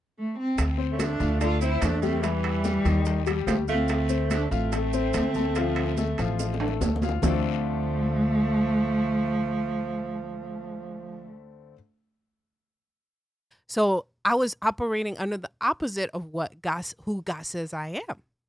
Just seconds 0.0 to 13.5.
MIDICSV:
0, 0, Header, 1, 6, 480
1, 0, Start_track
1, 0, Key_signature, -1, "minor"
1, 0, Tempo, 415225
1, 681, Time_signature, 4, 2, 24, 8
1, 15612, End_track
2, 0, Start_track
2, 0, Title_t, "Grand piano"
2, 0, Program_c, 0, 0
2, 898, Note_on_c, 0, 60, 67
2, 905, Note_on_c, 0, 72, 66
2, 1297, Note_off_c, 0, 60, 0
2, 1301, Note_off_c, 0, 72, 0
2, 1386, Note_on_c, 0, 65, 65
2, 1386, Note_on_c, 0, 77, 73
2, 1585, Note_off_c, 0, 65, 0
2, 1585, Note_off_c, 0, 77, 0
2, 1627, Note_on_c, 0, 57, 66
2, 1631, Note_on_c, 0, 69, 67
2, 1825, Note_off_c, 0, 57, 0
2, 1828, Note_off_c, 0, 69, 0
2, 1868, Note_on_c, 0, 60, 64
2, 1873, Note_on_c, 0, 72, 72
2, 2261, Note_off_c, 0, 60, 0
2, 2264, Note_off_c, 0, 72, 0
2, 2344, Note_on_c, 0, 55, 71
2, 2345, Note_on_c, 0, 67, 68
2, 2542, Note_off_c, 0, 55, 0
2, 2543, Note_off_c, 0, 67, 0
2, 2573, Note_on_c, 0, 52, 74
2, 2577, Note_on_c, 0, 64, 77
2, 2972, Note_off_c, 0, 52, 0
2, 2974, Note_off_c, 0, 64, 0
2, 3054, Note_on_c, 0, 67, 64
2, 3057, Note_on_c, 0, 55, 65
2, 3256, Note_off_c, 0, 67, 0
2, 3257, Note_off_c, 0, 55, 0
2, 3298, Note_on_c, 0, 51, 77
2, 3306, Note_on_c, 0, 63, 81
2, 3694, Note_off_c, 0, 51, 0
2, 3699, Note_off_c, 0, 63, 0
2, 3774, Note_on_c, 0, 55, 71
2, 3776, Note_on_c, 0, 67, 71
2, 4172, Note_off_c, 0, 55, 0
2, 4174, Note_off_c, 0, 67, 0
2, 4254, Note_on_c, 0, 65, 70
2, 4257, Note_on_c, 0, 77, 73
2, 4653, Note_off_c, 0, 65, 0
2, 4655, Note_off_c, 0, 77, 0
2, 4732, Note_on_c, 0, 60, 68
2, 4737, Note_on_c, 0, 72, 69
2, 5132, Note_off_c, 0, 60, 0
2, 5135, Note_off_c, 0, 72, 0
2, 5217, Note_on_c, 0, 65, 67
2, 5222, Note_on_c, 0, 77, 73
2, 5419, Note_off_c, 0, 65, 0
2, 5421, Note_off_c, 0, 77, 0
2, 5463, Note_on_c, 0, 57, 66
2, 5469, Note_on_c, 0, 69, 68
2, 5662, Note_off_c, 0, 57, 0
2, 5666, Note_off_c, 0, 69, 0
2, 5705, Note_on_c, 0, 60, 70
2, 5710, Note_on_c, 0, 72, 71
2, 6102, Note_off_c, 0, 60, 0
2, 6105, Note_off_c, 0, 72, 0
2, 6194, Note_on_c, 0, 57, 68
2, 6197, Note_on_c, 0, 69, 69
2, 6390, Note_off_c, 0, 57, 0
2, 6392, Note_off_c, 0, 69, 0
2, 6438, Note_on_c, 0, 53, 76
2, 6443, Note_on_c, 0, 65, 75
2, 6831, Note_off_c, 0, 53, 0
2, 6834, Note_off_c, 0, 65, 0
2, 6916, Note_on_c, 0, 57, 66
2, 6919, Note_on_c, 0, 69, 62
2, 7114, Note_off_c, 0, 57, 0
2, 7115, Note_off_c, 0, 69, 0
2, 7153, Note_on_c, 0, 53, 81
2, 7164, Note_on_c, 0, 65, 77
2, 7550, Note_off_c, 0, 53, 0
2, 7556, Note_off_c, 0, 65, 0
2, 7640, Note_on_c, 0, 57, 63
2, 7641, Note_on_c, 0, 69, 65
2, 8035, Note_off_c, 0, 57, 0
2, 8036, Note_off_c, 0, 69, 0
2, 8128, Note_on_c, 0, 65, 68
2, 8136, Note_on_c, 0, 77, 67
2, 8323, Note_off_c, 0, 65, 0
2, 8328, Note_off_c, 0, 77, 0
2, 8359, Note_on_c, 0, 57, 80
2, 8360, Note_on_c, 0, 50, 89
2, 8361, Note_on_c, 0, 60, 80
2, 8361, Note_on_c, 0, 62, 79
2, 8368, Note_on_c, 0, 65, 80
2, 8369, Note_on_c, 0, 69, 91
2, 13560, Note_off_c, 0, 57, 0
2, 13561, Note_off_c, 0, 50, 0
2, 13562, Note_off_c, 0, 60, 0
2, 13562, Note_off_c, 0, 62, 0
2, 13568, Note_off_c, 0, 65, 0
2, 13570, Note_off_c, 0, 69, 0
2, 15612, End_track
3, 0, Start_track
3, 0, Title_t, "Cello"
3, 0, Program_c, 1, 42
3, 215, Note_on_c, 1, 57, 87
3, 431, Note_off_c, 1, 57, 0
3, 443, Note_on_c, 1, 60, 96
3, 886, Note_off_c, 1, 60, 0
3, 1066, Note_on_c, 1, 61, 66
3, 1167, Note_on_c, 1, 62, 89
3, 1185, Note_off_c, 1, 61, 0
3, 1639, Note_off_c, 1, 62, 0
3, 1644, Note_on_c, 1, 65, 95
3, 1861, Note_off_c, 1, 65, 0
3, 1881, Note_on_c, 1, 64, 94
3, 2113, Note_on_c, 1, 62, 95
3, 2130, Note_off_c, 1, 64, 0
3, 2351, Note_off_c, 1, 62, 0
3, 2358, Note_on_c, 1, 60, 92
3, 2595, Note_on_c, 1, 55, 105
3, 2612, Note_off_c, 1, 60, 0
3, 4021, Note_off_c, 1, 55, 0
3, 4028, Note_on_c, 1, 57, 82
3, 4135, Note_off_c, 1, 57, 0
3, 4272, Note_on_c, 1, 60, 99
3, 4943, Note_off_c, 1, 60, 0
3, 4984, Note_on_c, 1, 62, 85
3, 5209, Note_off_c, 1, 62, 0
3, 5227, Note_on_c, 1, 60, 92
3, 7834, Note_off_c, 1, 60, 0
3, 8374, Note_on_c, 1, 57, 96
3, 13095, Note_off_c, 1, 57, 0
3, 15612, End_track
4, 0, Start_track
4, 0, Title_t, "Tenor saxophone"
4, 0, Program_c, 2, 66
4, 1060, Note_on_c, 2, 57, 61
4, 1147, Note_off_c, 2, 57, 0
4, 1147, Note_on_c, 2, 57, 79
4, 1624, Note_off_c, 2, 57, 0
4, 1631, Note_on_c, 2, 62, 86
4, 1854, Note_off_c, 2, 62, 0
4, 1863, Note_on_c, 2, 60, 78
4, 2103, Note_on_c, 2, 57, 79
4, 2120, Note_off_c, 2, 60, 0
4, 2323, Note_off_c, 2, 57, 0
4, 2329, Note_on_c, 2, 57, 77
4, 2570, Note_on_c, 2, 52, 80
4, 2588, Note_off_c, 2, 57, 0
4, 3537, Note_off_c, 2, 52, 0
4, 4011, Note_on_c, 2, 53, 68
4, 4122, Note_off_c, 2, 53, 0
4, 4263, Note_on_c, 2, 57, 82
4, 4939, Note_off_c, 2, 57, 0
4, 4981, Note_on_c, 2, 57, 76
4, 5207, Note_off_c, 2, 57, 0
4, 5217, Note_on_c, 2, 57, 77
4, 7829, Note_off_c, 2, 57, 0
4, 8357, Note_on_c, 2, 53, 77
4, 13086, Note_off_c, 2, 53, 0
4, 15612, End_track
5, 0, Start_track
5, 0, Title_t, "Upright bass"
5, 0, Program_c, 3, 32
5, 672, Note_on_c, 3, 38, 82
5, 1345, Note_off_c, 3, 38, 0
5, 1389, Note_on_c, 3, 38, 92
5, 2062, Note_off_c, 3, 38, 0
5, 2104, Note_on_c, 3, 40, 83
5, 3232, Note_off_c, 3, 40, 0
5, 3293, Note_on_c, 3, 39, 91
5, 3972, Note_off_c, 3, 39, 0
5, 4008, Note_on_c, 3, 38, 84
5, 5148, Note_off_c, 3, 38, 0
5, 5217, Note_on_c, 3, 33, 90
5, 5898, Note_off_c, 3, 33, 0
5, 5953, Note_on_c, 3, 38, 84
5, 7087, Note_off_c, 3, 38, 0
5, 7157, Note_on_c, 3, 33, 93
5, 7834, Note_off_c, 3, 33, 0
5, 7872, Note_on_c, 3, 38, 84
5, 8302, Note_off_c, 3, 38, 0
5, 8357, Note_on_c, 3, 38, 82
5, 13558, Note_off_c, 3, 38, 0
5, 15612, End_track
6, 0, Start_track
6, 0, Title_t, "Drums"
6, 672, Note_on_c, 9, 70, 62
6, 674, Note_on_c, 9, 60, 71
6, 674, Note_on_c, 9, 65, 90
6, 677, Note_on_c, 9, 63, 33
6, 683, Note_on_c, 9, 74, 69
6, 788, Note_off_c, 9, 70, 0
6, 790, Note_off_c, 9, 60, 0
6, 790, Note_off_c, 9, 65, 0
6, 793, Note_off_c, 9, 63, 0
6, 798, Note_off_c, 9, 74, 0
6, 916, Note_on_c, 9, 63, 33
6, 1031, Note_off_c, 9, 63, 0
6, 1147, Note_on_c, 9, 60, 53
6, 1151, Note_on_c, 9, 70, 66
6, 1152, Note_on_c, 9, 63, 89
6, 1152, Note_on_c, 9, 65, 86
6, 1156, Note_on_c, 9, 73, 64
6, 1262, Note_off_c, 9, 60, 0
6, 1267, Note_off_c, 9, 70, 0
6, 1268, Note_off_c, 9, 63, 0
6, 1268, Note_off_c, 9, 65, 0
6, 1272, Note_off_c, 9, 73, 0
6, 1388, Note_on_c, 9, 70, 29
6, 1388, Note_on_c, 9, 73, 66
6, 1396, Note_on_c, 9, 63, 33
6, 1503, Note_off_c, 9, 70, 0
6, 1503, Note_off_c, 9, 73, 0
6, 1511, Note_off_c, 9, 63, 0
6, 1627, Note_on_c, 9, 70, 68
6, 1628, Note_on_c, 9, 74, 66
6, 1630, Note_on_c, 9, 60, 65
6, 1630, Note_on_c, 9, 65, 67
6, 1637, Note_on_c, 9, 63, 32
6, 1743, Note_off_c, 9, 70, 0
6, 1744, Note_off_c, 9, 74, 0
6, 1746, Note_off_c, 9, 60, 0
6, 1746, Note_off_c, 9, 65, 0
6, 1753, Note_off_c, 9, 63, 0
6, 1863, Note_on_c, 9, 70, 57
6, 1874, Note_on_c, 9, 63, 32
6, 1978, Note_off_c, 9, 70, 0
6, 1989, Note_off_c, 9, 63, 0
6, 2099, Note_on_c, 9, 65, 87
6, 2102, Note_on_c, 9, 70, 67
6, 2106, Note_on_c, 9, 60, 67
6, 2106, Note_on_c, 9, 61, 81
6, 2108, Note_on_c, 9, 63, 83
6, 2113, Note_on_c, 9, 73, 63
6, 2215, Note_off_c, 9, 65, 0
6, 2218, Note_off_c, 9, 70, 0
6, 2222, Note_off_c, 9, 60, 0
6, 2222, Note_off_c, 9, 61, 0
6, 2224, Note_off_c, 9, 63, 0
6, 2229, Note_off_c, 9, 73, 0
6, 2340, Note_on_c, 9, 70, 27
6, 2350, Note_on_c, 9, 63, 75
6, 2351, Note_on_c, 9, 73, 65
6, 2455, Note_off_c, 9, 70, 0
6, 2465, Note_off_c, 9, 63, 0
6, 2467, Note_off_c, 9, 73, 0
6, 2582, Note_on_c, 9, 70, 65
6, 2584, Note_on_c, 9, 65, 69
6, 2585, Note_on_c, 9, 74, 67
6, 2588, Note_on_c, 9, 60, 69
6, 2591, Note_on_c, 9, 63, 32
6, 2697, Note_off_c, 9, 70, 0
6, 2699, Note_off_c, 9, 65, 0
6, 2701, Note_off_c, 9, 74, 0
6, 2703, Note_off_c, 9, 60, 0
6, 2706, Note_off_c, 9, 63, 0
6, 2821, Note_on_c, 9, 65, 88
6, 2825, Note_on_c, 9, 60, 31
6, 2833, Note_on_c, 9, 63, 34
6, 2936, Note_off_c, 9, 65, 0
6, 2941, Note_off_c, 9, 60, 0
6, 2949, Note_off_c, 9, 63, 0
6, 3054, Note_on_c, 9, 70, 69
6, 3060, Note_on_c, 9, 73, 66
6, 3062, Note_on_c, 9, 60, 54
6, 3068, Note_on_c, 9, 63, 88
6, 3170, Note_off_c, 9, 70, 0
6, 3175, Note_off_c, 9, 73, 0
6, 3178, Note_off_c, 9, 60, 0
6, 3184, Note_off_c, 9, 63, 0
6, 3299, Note_on_c, 9, 70, 29
6, 3299, Note_on_c, 9, 73, 67
6, 3302, Note_on_c, 9, 65, 65
6, 3415, Note_off_c, 9, 70, 0
6, 3415, Note_off_c, 9, 73, 0
6, 3418, Note_off_c, 9, 65, 0
6, 3528, Note_on_c, 9, 70, 70
6, 3542, Note_on_c, 9, 74, 70
6, 3546, Note_on_c, 9, 60, 63
6, 3547, Note_on_c, 9, 63, 32
6, 3644, Note_off_c, 9, 70, 0
6, 3658, Note_off_c, 9, 74, 0
6, 3662, Note_off_c, 9, 60, 0
6, 3663, Note_off_c, 9, 63, 0
6, 3772, Note_on_c, 9, 70, 58
6, 3784, Note_on_c, 9, 63, 33
6, 3784, Note_on_c, 9, 65, 89
6, 3789, Note_on_c, 9, 60, 32
6, 3887, Note_off_c, 9, 70, 0
6, 3899, Note_off_c, 9, 63, 0
6, 3900, Note_off_c, 9, 65, 0
6, 3905, Note_off_c, 9, 60, 0
6, 4020, Note_on_c, 9, 70, 71
6, 4023, Note_on_c, 9, 65, 65
6, 4025, Note_on_c, 9, 60, 67
6, 4025, Note_on_c, 9, 61, 81
6, 4026, Note_on_c, 9, 63, 82
6, 4026, Note_on_c, 9, 73, 70
6, 4135, Note_off_c, 9, 70, 0
6, 4139, Note_off_c, 9, 65, 0
6, 4140, Note_off_c, 9, 60, 0
6, 4140, Note_off_c, 9, 61, 0
6, 4142, Note_off_c, 9, 63, 0
6, 4142, Note_off_c, 9, 73, 0
6, 4252, Note_on_c, 9, 70, 26
6, 4261, Note_on_c, 9, 73, 65
6, 4266, Note_on_c, 9, 63, 76
6, 4268, Note_on_c, 9, 60, 33
6, 4368, Note_off_c, 9, 70, 0
6, 4376, Note_off_c, 9, 73, 0
6, 4382, Note_off_c, 9, 63, 0
6, 4383, Note_off_c, 9, 60, 0
6, 4488, Note_on_c, 9, 70, 61
6, 4503, Note_on_c, 9, 65, 87
6, 4506, Note_on_c, 9, 63, 32
6, 4506, Note_on_c, 9, 74, 70
6, 4509, Note_on_c, 9, 60, 69
6, 4603, Note_off_c, 9, 70, 0
6, 4618, Note_off_c, 9, 65, 0
6, 4621, Note_off_c, 9, 63, 0
6, 4621, Note_off_c, 9, 74, 0
6, 4624, Note_off_c, 9, 60, 0
6, 4728, Note_on_c, 9, 70, 60
6, 4743, Note_on_c, 9, 63, 34
6, 4844, Note_off_c, 9, 70, 0
6, 4858, Note_off_c, 9, 63, 0
6, 4976, Note_on_c, 9, 70, 69
6, 4979, Note_on_c, 9, 63, 86
6, 4981, Note_on_c, 9, 65, 84
6, 4984, Note_on_c, 9, 73, 65
6, 4992, Note_on_c, 9, 60, 54
6, 5091, Note_off_c, 9, 70, 0
6, 5094, Note_off_c, 9, 63, 0
6, 5096, Note_off_c, 9, 65, 0
6, 5100, Note_off_c, 9, 73, 0
6, 5107, Note_off_c, 9, 60, 0
6, 5223, Note_on_c, 9, 70, 28
6, 5226, Note_on_c, 9, 63, 33
6, 5226, Note_on_c, 9, 73, 68
6, 5339, Note_off_c, 9, 70, 0
6, 5341, Note_off_c, 9, 73, 0
6, 5342, Note_off_c, 9, 63, 0
6, 5458, Note_on_c, 9, 70, 70
6, 5462, Note_on_c, 9, 65, 68
6, 5464, Note_on_c, 9, 63, 34
6, 5466, Note_on_c, 9, 60, 66
6, 5470, Note_on_c, 9, 74, 65
6, 5574, Note_off_c, 9, 70, 0
6, 5577, Note_off_c, 9, 65, 0
6, 5580, Note_off_c, 9, 63, 0
6, 5581, Note_off_c, 9, 60, 0
6, 5586, Note_off_c, 9, 74, 0
6, 5700, Note_on_c, 9, 70, 57
6, 5702, Note_on_c, 9, 63, 31
6, 5816, Note_off_c, 9, 70, 0
6, 5817, Note_off_c, 9, 63, 0
6, 5935, Note_on_c, 9, 70, 71
6, 5943, Note_on_c, 9, 65, 81
6, 5944, Note_on_c, 9, 60, 69
6, 5944, Note_on_c, 9, 61, 78
6, 5947, Note_on_c, 9, 63, 82
6, 5950, Note_on_c, 9, 73, 70
6, 6050, Note_off_c, 9, 70, 0
6, 6059, Note_off_c, 9, 65, 0
6, 6060, Note_off_c, 9, 60, 0
6, 6060, Note_off_c, 9, 61, 0
6, 6062, Note_off_c, 9, 63, 0
6, 6066, Note_off_c, 9, 73, 0
6, 6176, Note_on_c, 9, 70, 28
6, 6185, Note_on_c, 9, 63, 80
6, 6194, Note_on_c, 9, 73, 65
6, 6292, Note_off_c, 9, 70, 0
6, 6301, Note_off_c, 9, 63, 0
6, 6309, Note_off_c, 9, 73, 0
6, 6417, Note_on_c, 9, 70, 64
6, 6424, Note_on_c, 9, 65, 69
6, 6431, Note_on_c, 9, 60, 70
6, 6431, Note_on_c, 9, 63, 33
6, 6435, Note_on_c, 9, 74, 73
6, 6533, Note_off_c, 9, 70, 0
6, 6539, Note_off_c, 9, 65, 0
6, 6546, Note_off_c, 9, 63, 0
6, 6547, Note_off_c, 9, 60, 0
6, 6550, Note_off_c, 9, 74, 0
6, 6660, Note_on_c, 9, 65, 91
6, 6669, Note_on_c, 9, 60, 32
6, 6669, Note_on_c, 9, 63, 34
6, 6775, Note_off_c, 9, 65, 0
6, 6785, Note_off_c, 9, 60, 0
6, 6785, Note_off_c, 9, 63, 0
6, 6904, Note_on_c, 9, 70, 73
6, 6907, Note_on_c, 9, 63, 85
6, 6912, Note_on_c, 9, 60, 57
6, 6917, Note_on_c, 9, 73, 65
6, 7020, Note_off_c, 9, 70, 0
6, 7023, Note_off_c, 9, 63, 0
6, 7027, Note_off_c, 9, 60, 0
6, 7033, Note_off_c, 9, 73, 0
6, 7144, Note_on_c, 9, 65, 63
6, 7151, Note_on_c, 9, 70, 27
6, 7152, Note_on_c, 9, 73, 67
6, 7259, Note_off_c, 9, 65, 0
6, 7266, Note_off_c, 9, 70, 0
6, 7267, Note_off_c, 9, 73, 0
6, 7389, Note_on_c, 9, 70, 73
6, 7389, Note_on_c, 9, 74, 70
6, 7390, Note_on_c, 9, 63, 34
6, 7394, Note_on_c, 9, 60, 64
6, 7505, Note_off_c, 9, 63, 0
6, 7505, Note_off_c, 9, 70, 0
6, 7505, Note_off_c, 9, 74, 0
6, 7510, Note_off_c, 9, 60, 0
6, 7559, Note_on_c, 9, 60, 67
6, 7630, Note_on_c, 9, 65, 85
6, 7637, Note_on_c, 9, 63, 35
6, 7674, Note_off_c, 9, 60, 0
6, 7720, Note_on_c, 9, 61, 74
6, 7745, Note_off_c, 9, 65, 0
6, 7752, Note_off_c, 9, 63, 0
6, 7836, Note_off_c, 9, 61, 0
6, 7871, Note_on_c, 9, 63, 80
6, 7875, Note_on_c, 9, 66, 68
6, 7878, Note_on_c, 9, 61, 95
6, 7878, Note_on_c, 9, 73, 68
6, 7879, Note_on_c, 9, 70, 72
6, 7986, Note_off_c, 9, 63, 0
6, 7990, Note_off_c, 9, 66, 0
6, 7994, Note_off_c, 9, 61, 0
6, 7994, Note_off_c, 9, 70, 0
6, 7994, Note_off_c, 9, 73, 0
6, 8043, Note_on_c, 9, 61, 74
6, 8111, Note_on_c, 9, 63, 78
6, 8116, Note_on_c, 9, 66, 71
6, 8119, Note_on_c, 9, 73, 66
6, 8120, Note_on_c, 9, 70, 26
6, 8159, Note_off_c, 9, 61, 0
6, 8196, Note_on_c, 9, 61, 84
6, 8227, Note_off_c, 9, 63, 0
6, 8232, Note_off_c, 9, 66, 0
6, 8235, Note_off_c, 9, 73, 0
6, 8236, Note_off_c, 9, 70, 0
6, 8311, Note_off_c, 9, 61, 0
6, 8348, Note_on_c, 9, 64, 91
6, 8355, Note_on_c, 9, 61, 97
6, 8358, Note_on_c, 9, 70, 88
6, 8360, Note_on_c, 9, 66, 94
6, 8360, Note_on_c, 9, 74, 96
6, 8463, Note_off_c, 9, 64, 0
6, 8471, Note_off_c, 9, 61, 0
6, 8473, Note_off_c, 9, 70, 0
6, 8475, Note_off_c, 9, 74, 0
6, 8476, Note_off_c, 9, 66, 0
6, 15612, End_track
0, 0, End_of_file